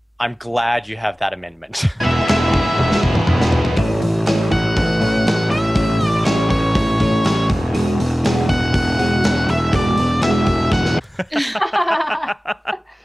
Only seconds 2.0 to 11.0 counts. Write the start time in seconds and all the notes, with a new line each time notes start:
Already playing: E3 B3 E4 G#4 E5
2.03 E1 G#3 B3 E4 E5
2.28 E1 E3 G#3 B3 E4 E5, snare, crash
2.54 G#3 B3 E4, kick
2.78 E1, high tom
2.92 snare
3.03 E1 G#3 B3 E4, kick
3.15 mid tom
3.27 E1 E3 G#3 B3 E4, mid tom
3.41 snare
3.52 floor tom
3.65 floor tom
3.77 A1 E3 A3 C#4 E4, kick, open hi-hat
4.01 A1, muted clean electric guitar stroke, open hi-hat
4.26 A1 E3 A3 C#4 E4, snare, open hi-hat
4.51 A1 F#5, muted clean electric guitar stroke, kick, open hi-hat
4.76 A1, muted clean electric guitar stroke, kick, open hi-hat
5.01 A1 E3 A3 C#4 E4, open hi-hat
5.26 A1, muted clean electric guitar stroke, snare, open hi-hat
5.50 A1 E5, muted clean electric guitar stroke, open hi-hat
5.75 A1 E3 A3 C#4 E4, kick, open hi-hat
6.00 A1, muted clean electric guitar stroke, open hi-hat
6.07 D5
6.25 A1 E3 A3 C#4 E4 C#5, snare, open hi-hat
6.50 A1 C#5, muted clean electric guitar stroke, kick, open hi-hat
6.75 A1, muted clean electric guitar stroke, kick, open hi-hat
7.00 A1 E3 A3 C#4 E4, kick, open hi-hat
7.25 A1, muted clean electric guitar stroke, snare, open hi-hat
7.49 E1, muted clean electric guitar stroke, kick, open hi-hat
7.74 E1 E3 G#3 B3 F#4, open hi-hat
7.99 E1, muted clean electric guitar stroke, open hi-hat
8.24 E1 E3 G#3 B3 F#4, snare, open hi-hat
8.49 E1 F#5, muted clean electric guitar stroke, kick, open hi-hat
8.73 E1, muted clean electric guitar stroke, kick, open hi-hat
8.98 E1 E3 G#3 B3 F#4, open hi-hat
9.23 E1, muted clean electric guitar stroke, snare, open hi-hat
9.47 E1 E5, muted clean electric guitar stroke, open hi-hat
9.72 E1 E3 G#3 B3 F#4 D5, kick, open hi-hat
9.97 E1, muted clean electric guitar stroke, open hi-hat
10.21 E1 E3 G#3 B3 F#4 E5, snare, open hi-hat
10.46 E1, muted clean electric guitar stroke, kick, open hi-hat
10.71 E1 F#5, muted clean electric guitar stroke, kick, snare
10.85 snare
10.96 E1 E3 G#3 B3 F#4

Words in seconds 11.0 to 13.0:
that